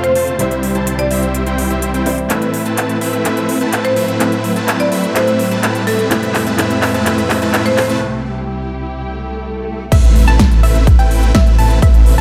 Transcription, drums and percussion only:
0.04 closed hi-hat soft
0.15 open hi-hat loud
0.27 closed hi-hat soft
0.39 closed hi-hat medium
0.51 closed hi-hat soft
0.63 open hi-hat loud
0.75 closed hi-hat soft
0.87 closed hi-hat medium
0.99 closed hi-hat soft
1.11 open hi-hat loud
1.23 closed hi-hat soft
1.35 closed hi-hat medium
1.47 closed hi-hat soft
1.58 open hi-hat loud
1.70 closed hi-hat soft
1.82 closed hi-hat medium
1.94 closed hi-hat soft
2.06 open hi-hat loud
2.18 closed hi-hat soft
2.30 clap soft
2.30 closed hi-hat medium
2.42 closed hi-hat soft
2.54 open hi-hat loud
2.66 closed hi-hat soft
2.77 clap soft
2.77 closed hi-hat medium
2.89 closed hi-hat soft
3.01 open hi-hat loud
3.13 closed hi-hat soft
3.25 clap soft
3.25 closed hi-hat medium
3.37 closed hi-hat soft
3.49 open hi-hat loud
3.61 closed hi-hat soft
3.73 clap medium
3.73 closed hi-hat medium
3.85 closed hi-hat soft
3.96 open hi-hat loud
4.08 closed hi-hat soft
4.20 clap medium
4.20 closed hi-hat medium
4.32 closed hi-hat soft
4.44 open hi-hat loud
4.56 closed hi-hat soft
4.68 clap medium
4.68 closed hi-hat medium
4.80 closed hi-hat soft
4.92 open hi-hat loud
5.04 closed hi-hat soft
5.16 clap medium
5.16 closed hi-hat medium
5.27 closed hi-hat soft
5.39 open hi-hat loud
5.51 closed hi-hat soft
5.63 clap medium
5.63 closed hi-hat medium
5.75 closed hi-hat soft
5.87 open hi-hat loud
5.99 closed hi-hat soft
6.11 clap medium
6.11 closed hi-hat medium
6.23 closed hi-hat soft
6.35 clap medium
6.35 open hi-hat loud
6.47 closed hi-hat soft
6.58 clap medium
6.58 closed hi-hat loud
6.70 closed hi-hat soft
6.82 clap medium
6.82 open hi-hat loud
6.94 closed hi-hat soft
7.06 clap medium
7.06 closed hi-hat medium
7.18 closed hi-hat soft
7.30 clap medium
7.30 open hi-hat loud
7.42 closed hi-hat soft
7.54 clap medium
7.54 closed hi-hat medium
7.66 closed hi-hat soft
7.78 clap medium
7.78 open hi-hat loud
7.89 closed hi-hat soft
9.92 kick loud
9.92 closed hi-hat loud
9.92 crash loud
9.92 ride medium
10.04 closed hi-hat soft
10.16 open hi-hat loud
10.28 closed hi-hat soft
10.39 kick loud
10.39 snare loud
10.39 closed hi-hat loud
10.39 ride medium
10.51 closed hi-hat soft
10.63 open hi-hat loud
10.75 closed hi-hat soft
10.87 kick loud
10.87 closed hi-hat loud
10.87 ride medium
10.99 closed hi-hat soft
11.11 open hi-hat loud
11.23 closed hi-hat soft
11.35 kick loud
11.35 snare loud
11.35 closed hi-hat loud
11.35 ride medium
11.47 closed hi-hat soft
11.59 open hi-hat loud
11.70 closed hi-hat soft
11.82 kick loud
11.82 closed hi-hat medium
11.82 ride medium
11.94 closed hi-hat soft
12.06 open hi-hat loud

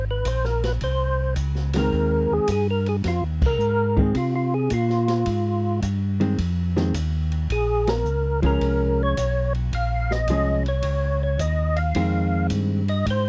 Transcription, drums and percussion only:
0.25 kick soft
0.25 hi-hat pedal medium
0.25 ride medium
0.44 snare soft
0.63 snare soft
0.63 ride soft
0.81 kick soft
0.81 ride medium
1.36 kick soft
1.36 hi-hat pedal soft
1.36 ride medium
1.55 snare soft
1.73 snare soft
1.73 ride medium
1.92 kick soft
2.48 kick soft
2.48 hi-hat pedal medium
2.48 ride medium
2.86 ride soft
3.04 kick soft
3.04 snare soft
3.04 ride medium
3.42 kick medium
3.42 crash medium
3.60 hi-hat pedal medium
3.97 kick medium
4.15 kick soft
4.15 ride medium
4.70 kick soft
4.70 hi-hat pedal medium
4.70 ride medium
4.89 snare soft
5.08 snare soft
5.08 ride soft
5.26 kick soft
5.26 ride medium
5.82 kick soft
5.82 hi-hat pedal medium
5.82 ride medium
6.21 ride soft
6.38 kick soft
6.38 ride medium
6.76 snare medium
6.94 kick soft
6.94 hi-hat pedal medium
6.94 ride medium
7.32 ride soft
7.50 kick soft
7.50 ride medium
7.87 snare medium
7.87 ride medium
8.05 hi-hat pedal soft
8.43 kick medium
8.43 ride soft
8.61 kick soft
8.61 ride medium
9.17 kick soft
9.17 hi-hat pedal medium
9.17 ride medium
9.55 ride soft
9.73 kick soft
9.73 ride medium
10.11 snare soft
10.28 kick soft
10.28 hi-hat pedal soft
10.28 ride medium
10.66 ride soft
10.83 kick soft
10.83 ride medium
11.39 kick soft
11.39 hi-hat pedal medium
11.39 ride medium
11.77 ride soft
11.95 kick soft
11.95 ride medium
12.50 kick soft
12.50 hi-hat pedal soft
12.50 ride medium
12.88 ride soft
13.06 kick soft
13.06 ride medium

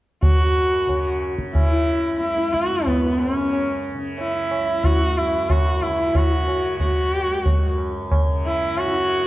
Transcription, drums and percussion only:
0.23 tabla tin medium
0.23 tabla ge medium
0.89 tabla tin medium
0.89 tabla ge medium
1.22 tabla na medium
1.39 tabla ke medium
1.55 tabla na medium
1.55 tabla ge medium
2.21 tabla te medium
2.37 tabla te medium
2.54 tabla ke medium
2.70 tabla te medium
2.87 tabla tin medium
2.87 tabla ge medium
3.20 tabla na soft
3.53 tabla na medium
4.18 tabla tin medium
4.51 tabla na medium
4.84 tabla tin medium
4.84 tabla ge medium
5.50 tabla na medium
5.50 tabla ge medium
5.82 tabla ge soft
6.15 tabla tin medium
6.15 tabla ge medium
6.48 tabla na medium
6.80 tabla tin medium
6.80 tabla ge medium
7.46 tabla tin medium
7.46 tabla ge medium
7.78 tabla na medium
8.11 tabla na medium
8.11 tabla ge medium
8.77 tabla na medium

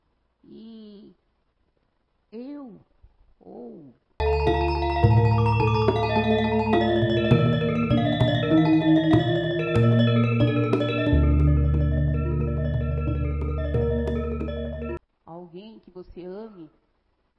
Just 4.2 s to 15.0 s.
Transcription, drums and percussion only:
4.47 kendang slap soft
4.47 kendang high medium
4.47 kendang low medium
4.76 kendang slap soft
5.03 kendang slap soft
5.03 kendang low medium
5.18 kendang slap soft
5.60 kendang low medium
5.88 kendang slap soft
5.88 kendang high medium
6.03 kendang slap soft
6.30 kendang slap soft
6.45 kendang slap soft
6.73 kendang slap soft
6.73 kendang high medium
7.02 kendang slap soft
7.02 kendang low medium
7.31 kendang slap soft
7.31 kendang high medium
7.31 kendang low loud
7.46 kendang slap soft
7.90 kendang low medium
8.21 kendang slap soft
8.21 kendang high medium
8.21 kendang low medium
8.66 kendang slap soft
8.82 kendang slap soft
8.97 kendang slap soft
9.13 kendang slap soft
9.13 kendang high medium
9.13 kendang low medium
9.44 kendang slap soft
9.75 kendang slap soft
9.75 kendang low loud
9.92 kendang slap soft
10.41 kendang slap soft
10.41 kendang low medium
10.73 kendang slap soft
10.73 kendang high medium
10.90 kendang slap soft
11.06 kendang high soft
11.06 kendang low soft
11.40 kendang high soft
11.56 kendang slap soft
11.74 kendang high soft
12.07 kendang slap soft
12.40 kendang slap soft
12.57 kendang slap soft
12.74 kendang slap soft
12.74 kendang low soft
13.08 kendang slap soft
13.08 kendang low soft
13.41 kendang slap soft
13.41 kendang high soft
13.58 kendang slap soft
13.74 kendang high soft
13.74 kendang low soft
14.07 kendang high soft
14.24 kendang slap soft
14.41 kendang high soft
14.74 kendang slap soft
14.91 kendang slap soft

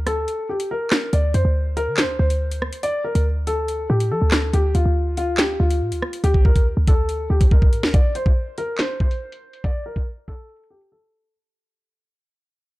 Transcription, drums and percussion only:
0.07 cross-stick medium
0.07 closed hi-hat medium
0.28 closed hi-hat medium
0.60 closed hi-hat medium
0.91 cross-stick loud
0.91 snare loud
0.91 clap medium
0.91 closed hi-hat medium
1.13 closed hi-hat medium
1.34 closed hi-hat medium
1.77 closed hi-hat medium
1.97 snare loud
1.97 clap loud
1.97 closed hi-hat medium
2.30 closed hi-hat medium
2.52 closed hi-hat medium
2.62 cross-stick loud
2.73 closed hi-hat medium
2.83 closed hi-hat medium
3.15 closed hi-hat medium
3.47 closed hi-hat medium
3.68 closed hi-hat medium
4.00 closed hi-hat medium
4.31 cross-stick loud
4.31 snare loud
4.31 clap loud
4.31 closed hi-hat medium
4.53 closed hi-hat medium
4.75 closed hi-hat medium
5.17 closed hi-hat medium
5.38 snare loud
5.38 clap loud
5.38 closed hi-hat medium
5.70 closed hi-hat medium
5.92 closed hi-hat medium
6.02 cross-stick loud
6.13 closed hi-hat medium
6.24 closed hi-hat medium
6.34 kick medium
6.45 kick medium
6.56 kick medium
6.56 closed hi-hat medium
6.87 kick medium
6.87 closed hi-hat medium
7.09 closed hi-hat medium
7.41 kick medium
7.41 closed hi-hat medium
7.51 kick loud
7.62 kick loud
7.73 closed hi-hat medium
7.83 snare loud
7.94 kick loud
7.94 closed hi-hat medium
8.15 closed hi-hat medium
8.26 kick medium
8.58 closed hi-hat medium
8.78 snare loud
8.78 clap loud
8.78 closed hi-hat medium
9.00 kick loud
9.11 closed hi-hat medium
9.32 closed hi-hat medium
9.53 closed hi-hat medium
9.64 kick loud
9.64 closed hi-hat medium
9.96 kick medium
9.96 closed hi-hat medium
10.28 kick medium
10.28 closed hi-hat medium
10.49 closed hi-hat soft
10.56 closed hi-hat medium
10.63 closed hi-hat medium
10.81 closed hi-hat medium

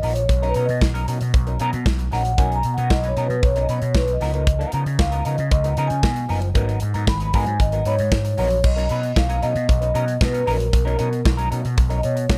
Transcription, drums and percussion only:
0.03 open hi-hat medium
0.15 closed hi-hat medium
0.29 kick loud
0.29 closed hi-hat medium
0.43 closed hi-hat soft
0.54 closed hi-hat medium
0.69 closed hi-hat soft
0.81 kick loud
0.81 snare loud
0.95 closed hi-hat medium
1.08 closed hi-hat medium
1.21 closed hi-hat medium
1.34 kick loud
1.34 closed hi-hat medium
1.47 closed hi-hat soft
1.60 closed hi-hat medium
1.73 closed hi-hat medium
1.86 kick loud
1.86 snare loud
1.99 closed hi-hat medium
2.12 snare soft
2.12 open hi-hat medium
2.25 closed hi-hat medium
2.38 kick loud
2.38 closed hi-hat medium
2.52 closed hi-hat soft
2.63 closed hi-hat medium
2.78 closed hi-hat soft
2.90 kick loud
2.90 snare loud
3.04 closed hi-hat medium
3.17 closed hi-hat medium
3.30 closed hi-hat soft
3.43 kick loud
3.43 closed hi-hat medium
3.56 closed hi-hat soft
3.69 closed hi-hat medium
3.82 closed hi-hat medium
3.95 kick loud
3.95 snare loud
4.08 closed hi-hat soft
4.21 snare soft
4.21 open hi-hat medium
4.34 closed hi-hat medium
4.47 kick loud
4.47 closed hi-hat medium
4.61 closed hi-hat soft
4.72 closed hi-hat medium
4.86 closed hi-hat medium
4.99 kick loud
4.99 snare loud
5.12 closed hi-hat medium
5.25 closed hi-hat medium
5.38 closed hi-hat soft
5.51 kick loud
5.51 closed hi-hat medium
5.64 closed hi-hat soft
5.77 closed hi-hat medium
5.90 closed hi-hat medium
6.03 kick loud
6.03 snare loud
6.16 closed hi-hat soft
6.29 open hi-hat medium
6.42 closed hi-hat medium
6.55 kick loud
6.55 closed hi-hat medium
6.69 closed hi-hat soft
6.80 closed hi-hat medium
6.94 closed hi-hat soft
7.07 kick loud
7.07 snare loud
7.20 closed hi-hat medium
7.33 kick medium
7.33 open hi-hat medium
7.46 closed hi-hat medium
7.60 kick loud
7.60 closed hi-hat medium
7.72 closed hi-hat soft
7.85 closed hi-hat medium
7.99 closed hi-hat medium
8.12 kick loud
8.12 snare loud
8.25 closed hi-hat medium
8.38 open hi-hat medium
8.50 closed hi-hat medium
8.64 kick loud
8.64 crash loud
8.78 closed hi-hat soft
8.89 closed hi-hat medium
9.03 closed hi-hat soft
9.16 kick loud
9.16 snare loud
9.30 closed hi-hat medium
9.43 closed hi-hat medium
9.56 closed hi-hat medium
9.69 kick loud
9.69 closed hi-hat medium
9.82 closed hi-hat soft
9.95 closed hi-hat medium
10.08 closed hi-hat medium
10.21 kick loud
10.21 snare loud
10.34 closed hi-hat soft
10.47 open hi-hat medium
10.60 closed hi-hat medium
10.73 kick loud
10.73 closed hi-hat medium
10.87 closed hi-hat soft
10.99 closed hi-hat medium
11.13 closed hi-hat soft
11.25 kick loud
11.25 snare loud
11.39 closed hi-hat medium
11.52 closed hi-hat medium
11.65 closed hi-hat medium
11.78 kick loud
11.78 closed hi-hat medium
11.90 closed hi-hat soft
12.03 closed hi-hat medium
12.17 closed hi-hat medium
12.30 kick loud
12.30 snare loud

